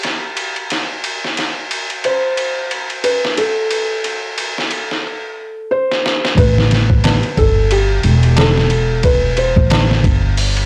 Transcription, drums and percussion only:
0, 0, Header, 1, 3, 480
1, 0, Start_track
1, 0, Key_signature, 0, "minor"
1, 0, Tempo, 666667
1, 749, Time_signature, 4, 2, 24, 8
1, 7674, End_track
2, 0, Start_track
2, 0, Title_t, "Tabla"
2, 5070, Note_on_c, 9, 60, 74
2, 5142, Note_off_c, 9, 60, 0
2, 6023, Note_on_c, 9, 60, 85
2, 6095, Note_off_c, 9, 60, 0
2, 6991, Note_on_c, 9, 60, 82
2, 7063, Note_off_c, 9, 60, 0
2, 7674, End_track
3, 0, Start_track
3, 0, Title_t, "Drums"
3, 25, Note_on_c, 9, 51, 55
3, 34, Note_on_c, 9, 38, 35
3, 97, Note_off_c, 9, 51, 0
3, 106, Note_off_c, 9, 38, 0
3, 265, Note_on_c, 9, 51, 72
3, 337, Note_off_c, 9, 51, 0
3, 404, Note_on_c, 9, 51, 37
3, 476, Note_off_c, 9, 51, 0
3, 506, Note_on_c, 9, 51, 61
3, 516, Note_on_c, 9, 38, 39
3, 578, Note_off_c, 9, 51, 0
3, 588, Note_off_c, 9, 38, 0
3, 748, Note_on_c, 9, 51, 72
3, 820, Note_off_c, 9, 51, 0
3, 896, Note_on_c, 9, 38, 31
3, 968, Note_off_c, 9, 38, 0
3, 988, Note_on_c, 9, 51, 57
3, 998, Note_on_c, 9, 38, 37
3, 1060, Note_off_c, 9, 51, 0
3, 1070, Note_off_c, 9, 38, 0
3, 1230, Note_on_c, 9, 51, 73
3, 1302, Note_off_c, 9, 51, 0
3, 1367, Note_on_c, 9, 51, 39
3, 1439, Note_off_c, 9, 51, 0
3, 1469, Note_on_c, 9, 51, 56
3, 1541, Note_off_c, 9, 51, 0
3, 1709, Note_on_c, 9, 51, 72
3, 1781, Note_off_c, 9, 51, 0
3, 1951, Note_on_c, 9, 51, 58
3, 2023, Note_off_c, 9, 51, 0
3, 2087, Note_on_c, 9, 51, 39
3, 2159, Note_off_c, 9, 51, 0
3, 2188, Note_on_c, 9, 51, 80
3, 2260, Note_off_c, 9, 51, 0
3, 2337, Note_on_c, 9, 38, 43
3, 2409, Note_off_c, 9, 38, 0
3, 2429, Note_on_c, 9, 51, 62
3, 2501, Note_off_c, 9, 51, 0
3, 2667, Note_on_c, 9, 51, 72
3, 2739, Note_off_c, 9, 51, 0
3, 2910, Note_on_c, 9, 51, 59
3, 2982, Note_off_c, 9, 51, 0
3, 3151, Note_on_c, 9, 51, 77
3, 3223, Note_off_c, 9, 51, 0
3, 3299, Note_on_c, 9, 38, 37
3, 3371, Note_off_c, 9, 38, 0
3, 3388, Note_on_c, 9, 51, 65
3, 3460, Note_off_c, 9, 51, 0
3, 3538, Note_on_c, 9, 38, 30
3, 3610, Note_off_c, 9, 38, 0
3, 4260, Note_on_c, 9, 38, 46
3, 4332, Note_off_c, 9, 38, 0
3, 4362, Note_on_c, 9, 38, 68
3, 4434, Note_off_c, 9, 38, 0
3, 4498, Note_on_c, 9, 38, 68
3, 4570, Note_off_c, 9, 38, 0
3, 4589, Note_on_c, 9, 36, 106
3, 4591, Note_on_c, 9, 51, 85
3, 4661, Note_off_c, 9, 36, 0
3, 4663, Note_off_c, 9, 51, 0
3, 4740, Note_on_c, 9, 38, 38
3, 4812, Note_off_c, 9, 38, 0
3, 4831, Note_on_c, 9, 51, 62
3, 4841, Note_on_c, 9, 38, 40
3, 4903, Note_off_c, 9, 51, 0
3, 4913, Note_off_c, 9, 38, 0
3, 4967, Note_on_c, 9, 36, 95
3, 5039, Note_off_c, 9, 36, 0
3, 5067, Note_on_c, 9, 51, 89
3, 5077, Note_on_c, 9, 38, 118
3, 5139, Note_off_c, 9, 51, 0
3, 5149, Note_off_c, 9, 38, 0
3, 5206, Note_on_c, 9, 51, 42
3, 5278, Note_off_c, 9, 51, 0
3, 5309, Note_on_c, 9, 36, 92
3, 5309, Note_on_c, 9, 51, 65
3, 5381, Note_off_c, 9, 36, 0
3, 5381, Note_off_c, 9, 51, 0
3, 5549, Note_on_c, 9, 51, 89
3, 5621, Note_off_c, 9, 51, 0
3, 5785, Note_on_c, 9, 51, 64
3, 5857, Note_off_c, 9, 51, 0
3, 5926, Note_on_c, 9, 51, 45
3, 5998, Note_off_c, 9, 51, 0
3, 6024, Note_on_c, 9, 51, 88
3, 6034, Note_on_c, 9, 38, 113
3, 6096, Note_off_c, 9, 51, 0
3, 6106, Note_off_c, 9, 38, 0
3, 6175, Note_on_c, 9, 38, 45
3, 6247, Note_off_c, 9, 38, 0
3, 6264, Note_on_c, 9, 51, 68
3, 6336, Note_off_c, 9, 51, 0
3, 6504, Note_on_c, 9, 51, 83
3, 6508, Note_on_c, 9, 36, 104
3, 6576, Note_off_c, 9, 51, 0
3, 6580, Note_off_c, 9, 36, 0
3, 6745, Note_on_c, 9, 51, 64
3, 6817, Note_off_c, 9, 51, 0
3, 6886, Note_on_c, 9, 36, 87
3, 6958, Note_off_c, 9, 36, 0
3, 6985, Note_on_c, 9, 51, 91
3, 6995, Note_on_c, 9, 38, 118
3, 7057, Note_off_c, 9, 51, 0
3, 7067, Note_off_c, 9, 38, 0
3, 7137, Note_on_c, 9, 38, 43
3, 7209, Note_off_c, 9, 38, 0
3, 7229, Note_on_c, 9, 36, 95
3, 7230, Note_on_c, 9, 51, 67
3, 7301, Note_off_c, 9, 36, 0
3, 7302, Note_off_c, 9, 51, 0
3, 7470, Note_on_c, 9, 46, 79
3, 7542, Note_off_c, 9, 46, 0
3, 7608, Note_on_c, 9, 51, 44
3, 7674, Note_off_c, 9, 51, 0
3, 7674, End_track
0, 0, End_of_file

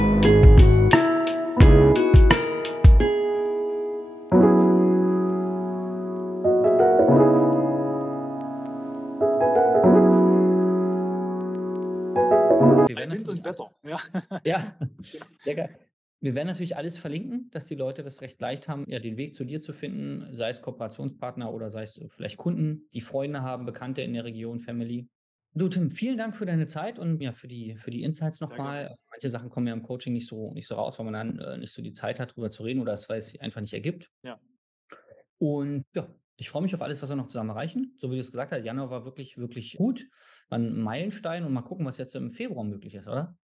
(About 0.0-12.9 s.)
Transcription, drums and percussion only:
0, 0, Header, 1, 2, 480
1, 0, Start_track
1, 0, Tempo, 689655
1, 1119, Time_signature, 4, 2, 24, 8
1, 8958, End_track
2, 0, Start_track
2, 0, Title_t, "Drums"
2, 158, Note_on_c, 9, 42, 74
2, 228, Note_off_c, 9, 42, 0
2, 301, Note_on_c, 9, 36, 86
2, 370, Note_off_c, 9, 36, 0
2, 401, Note_on_c, 9, 36, 78
2, 413, Note_on_c, 9, 42, 59
2, 471, Note_off_c, 9, 36, 0
2, 482, Note_off_c, 9, 42, 0
2, 634, Note_on_c, 9, 42, 74
2, 648, Note_on_c, 9, 37, 108
2, 704, Note_off_c, 9, 42, 0
2, 718, Note_off_c, 9, 37, 0
2, 883, Note_on_c, 9, 42, 64
2, 953, Note_off_c, 9, 42, 0
2, 1116, Note_on_c, 9, 36, 113
2, 1124, Note_on_c, 9, 42, 68
2, 1186, Note_off_c, 9, 36, 0
2, 1193, Note_off_c, 9, 42, 0
2, 1361, Note_on_c, 9, 42, 56
2, 1430, Note_off_c, 9, 42, 0
2, 1488, Note_on_c, 9, 36, 86
2, 1501, Note_on_c, 9, 42, 35
2, 1558, Note_off_c, 9, 36, 0
2, 1571, Note_off_c, 9, 42, 0
2, 1606, Note_on_c, 9, 37, 104
2, 1606, Note_on_c, 9, 42, 60
2, 1676, Note_off_c, 9, 37, 0
2, 1676, Note_off_c, 9, 42, 0
2, 1844, Note_on_c, 9, 42, 57
2, 1913, Note_off_c, 9, 42, 0
2, 1980, Note_on_c, 9, 36, 81
2, 1981, Note_on_c, 9, 42, 31
2, 2049, Note_off_c, 9, 36, 0
2, 2050, Note_off_c, 9, 42, 0
2, 8958, End_track
0, 0, End_of_file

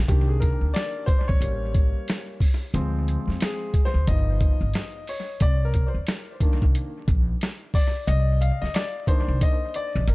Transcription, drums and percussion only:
0, 0, Header, 1, 2, 480
1, 0, Start_track
1, 0, Key_signature, -3, "minor"
1, 0, Tempo, 666667
1, 57, Time_signature, 4, 2, 24, 8
1, 7304, End_track
2, 0, Start_track
2, 0, Title_t, "Drums"
2, 60, Note_on_c, 9, 36, 100
2, 64, Note_on_c, 9, 42, 79
2, 132, Note_off_c, 9, 36, 0
2, 136, Note_off_c, 9, 42, 0
2, 302, Note_on_c, 9, 42, 68
2, 304, Note_on_c, 9, 36, 81
2, 374, Note_off_c, 9, 42, 0
2, 376, Note_off_c, 9, 36, 0
2, 537, Note_on_c, 9, 42, 82
2, 549, Note_on_c, 9, 38, 116
2, 609, Note_off_c, 9, 42, 0
2, 621, Note_off_c, 9, 38, 0
2, 775, Note_on_c, 9, 36, 84
2, 778, Note_on_c, 9, 42, 65
2, 847, Note_off_c, 9, 36, 0
2, 850, Note_off_c, 9, 42, 0
2, 929, Note_on_c, 9, 36, 90
2, 1001, Note_off_c, 9, 36, 0
2, 1020, Note_on_c, 9, 42, 99
2, 1092, Note_off_c, 9, 42, 0
2, 1256, Note_on_c, 9, 42, 69
2, 1257, Note_on_c, 9, 36, 101
2, 1328, Note_off_c, 9, 42, 0
2, 1329, Note_off_c, 9, 36, 0
2, 1497, Note_on_c, 9, 42, 79
2, 1509, Note_on_c, 9, 38, 104
2, 1569, Note_off_c, 9, 42, 0
2, 1581, Note_off_c, 9, 38, 0
2, 1731, Note_on_c, 9, 36, 82
2, 1740, Note_on_c, 9, 46, 47
2, 1803, Note_off_c, 9, 36, 0
2, 1812, Note_off_c, 9, 46, 0
2, 1975, Note_on_c, 9, 42, 84
2, 2047, Note_off_c, 9, 42, 0
2, 2218, Note_on_c, 9, 42, 68
2, 2290, Note_off_c, 9, 42, 0
2, 2375, Note_on_c, 9, 38, 33
2, 2447, Note_off_c, 9, 38, 0
2, 2451, Note_on_c, 9, 42, 90
2, 2463, Note_on_c, 9, 38, 110
2, 2523, Note_off_c, 9, 42, 0
2, 2535, Note_off_c, 9, 38, 0
2, 2691, Note_on_c, 9, 36, 79
2, 2692, Note_on_c, 9, 42, 66
2, 2763, Note_off_c, 9, 36, 0
2, 2764, Note_off_c, 9, 42, 0
2, 2934, Note_on_c, 9, 42, 97
2, 2935, Note_on_c, 9, 36, 92
2, 3006, Note_off_c, 9, 42, 0
2, 3007, Note_off_c, 9, 36, 0
2, 3173, Note_on_c, 9, 36, 109
2, 3173, Note_on_c, 9, 42, 72
2, 3245, Note_off_c, 9, 36, 0
2, 3245, Note_off_c, 9, 42, 0
2, 3409, Note_on_c, 9, 42, 78
2, 3422, Note_on_c, 9, 38, 98
2, 3481, Note_off_c, 9, 42, 0
2, 3494, Note_off_c, 9, 38, 0
2, 3652, Note_on_c, 9, 46, 47
2, 3724, Note_off_c, 9, 46, 0
2, 3889, Note_on_c, 9, 42, 83
2, 3893, Note_on_c, 9, 36, 101
2, 3961, Note_off_c, 9, 42, 0
2, 3965, Note_off_c, 9, 36, 0
2, 4131, Note_on_c, 9, 42, 76
2, 4138, Note_on_c, 9, 36, 82
2, 4203, Note_off_c, 9, 42, 0
2, 4210, Note_off_c, 9, 36, 0
2, 4368, Note_on_c, 9, 42, 92
2, 4380, Note_on_c, 9, 38, 112
2, 4440, Note_off_c, 9, 42, 0
2, 4452, Note_off_c, 9, 38, 0
2, 4611, Note_on_c, 9, 36, 85
2, 4613, Note_on_c, 9, 42, 63
2, 4683, Note_off_c, 9, 36, 0
2, 4685, Note_off_c, 9, 42, 0
2, 4766, Note_on_c, 9, 36, 83
2, 4838, Note_off_c, 9, 36, 0
2, 4859, Note_on_c, 9, 42, 108
2, 4931, Note_off_c, 9, 42, 0
2, 5095, Note_on_c, 9, 36, 98
2, 5096, Note_on_c, 9, 42, 68
2, 5167, Note_off_c, 9, 36, 0
2, 5168, Note_off_c, 9, 42, 0
2, 5337, Note_on_c, 9, 42, 89
2, 5349, Note_on_c, 9, 38, 109
2, 5409, Note_off_c, 9, 42, 0
2, 5421, Note_off_c, 9, 38, 0
2, 5572, Note_on_c, 9, 36, 86
2, 5581, Note_on_c, 9, 46, 47
2, 5644, Note_off_c, 9, 36, 0
2, 5653, Note_off_c, 9, 46, 0
2, 5818, Note_on_c, 9, 42, 85
2, 5890, Note_off_c, 9, 42, 0
2, 6060, Note_on_c, 9, 42, 69
2, 6132, Note_off_c, 9, 42, 0
2, 6219, Note_on_c, 9, 38, 35
2, 6291, Note_off_c, 9, 38, 0
2, 6294, Note_on_c, 9, 42, 97
2, 6307, Note_on_c, 9, 38, 106
2, 6366, Note_off_c, 9, 42, 0
2, 6379, Note_off_c, 9, 38, 0
2, 6532, Note_on_c, 9, 36, 84
2, 6537, Note_on_c, 9, 42, 70
2, 6604, Note_off_c, 9, 36, 0
2, 6609, Note_off_c, 9, 42, 0
2, 6778, Note_on_c, 9, 36, 93
2, 6778, Note_on_c, 9, 42, 100
2, 6850, Note_off_c, 9, 36, 0
2, 6850, Note_off_c, 9, 42, 0
2, 7015, Note_on_c, 9, 42, 78
2, 7087, Note_off_c, 9, 42, 0
2, 7254, Note_on_c, 9, 42, 82
2, 7304, Note_off_c, 9, 42, 0
2, 7304, End_track
0, 0, End_of_file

